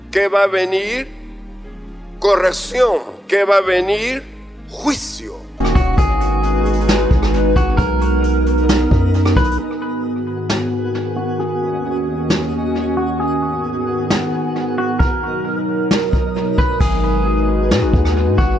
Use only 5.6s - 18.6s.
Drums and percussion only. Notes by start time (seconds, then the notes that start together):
5.65 cross-stick
5.76 kick, closed hi-hat
5.98 kick, closed hi-hat
6.21 closed hi-hat
6.43 closed hi-hat
6.66 closed hi-hat
6.73 closed hi-hat
6.81 closed hi-hat
6.88 snare, closed hi-hat
7.11 kick
7.23 cross-stick
7.34 closed hi-hat
7.56 kick, closed hi-hat
7.78 kick, closed hi-hat
8.01 closed hi-hat
8.24 closed hi-hat
8.46 closed hi-hat
8.57 closed hi-hat
8.69 snare, closed hi-hat
8.91 kick
9.14 closed hi-hat
9.25 cross-stick
9.36 kick, closed hi-hat
9.44 closed hi-hat
9.51 closed hi-hat
10.49 snare
12.30 snare
14.10 snare
15.00 kick
15.91 snare
16.13 kick
16.58 kick
16.81 kick, crash
17.71 snare
17.94 kick
18.05 cross-stick
18.39 kick